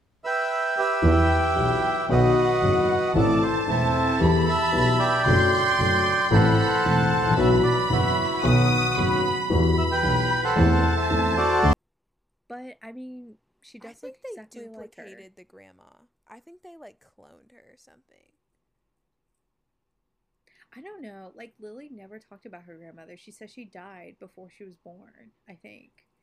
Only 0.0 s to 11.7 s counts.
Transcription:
0.24 B4 E5 G5
0.77 G4 B4 E5
1.02 E2 E3 G3 B3 G4 G5
1.56 B1 B2 E3 G3 B3 G4
2.09 B1 B2 D#3 F#3 B3 F#4 B4 D#5 F#5
2.62 F#1 F#2 D#3 F#3 B3 F#4
3.15 A1 A2 E3 A3 C4 A4 D5 A5
3.42 C5
3.67 E1 E2 E3 A3 C4 E4 A4
4.20 E2 E3 G3 B3 G4 B5
4.49 E5 A5
4.72 B1 B2 E3 G3 B3 G4
4.99 D5 G5
5.26 F#1 F#2 F#3 A3 D4 A4 C6
5.79 F#1 F#2 F#3 A3 D4 A4
6.31 A1 A2 E3 A3 C4 A4 C5 F#5 B5
6.85 E1 E2 E3 A3 C4 A4 A5
7.10 A1
7.17 G#1
7.24 A1
7.30 A#1
7.37 B1 B2 E3 F#3 B3 F#4 B4 E5 B5
7.63 D5
7.90 F#1 F#2 E3 F#3 B3 E4 F#4 B4
8.43 B1 B2 D#3 F#3 B3 F#4 D#6
8.96 F#1 F#2 D#3 F#3 B3 F#4 B5
9.50 E2 E3 G3 B3 F#4 B5
9.78 E5
9.92 B4 G5
10.02 B1 B2 E3 G3 B3 F#4
10.44 A4 C5 F#5
10.56 E2 E3 A3 C4 A4 A5
10.97 A4 C5 E5
11.10 E2 E3 A3 C4 A4
11.37 F#4 A4 D5
11.63 D2 D3 F#3 A3 D4 A4 C6

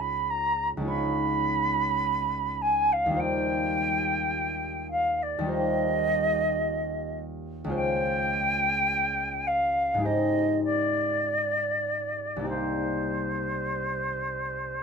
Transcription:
Already playing: C#2 G#3 D#4 F4 C#5
0.00 B5
0.30 A#5
0.77 C#2 G#3
0.82 D#4 F4
0.87 C#5 B5
2.62 G#5
2.92 F5
3.06 D#2 G3
3.12 D#4 F4
3.16 C5 G5
4.91 F5
5.22 D5
5.39 D#2 G3
5.43 D#4 F4
5.49 C5 D#5
7.64 C#2 G#3
7.69 F4 C5
7.75 G5
9.47 F5
9.94 G#2 G#3
10.00 D#4 G4
10.05 C5 D#5
10.64 D5
12.36 C2 A#3
12.41 D#4 G4
12.47 C5 D5

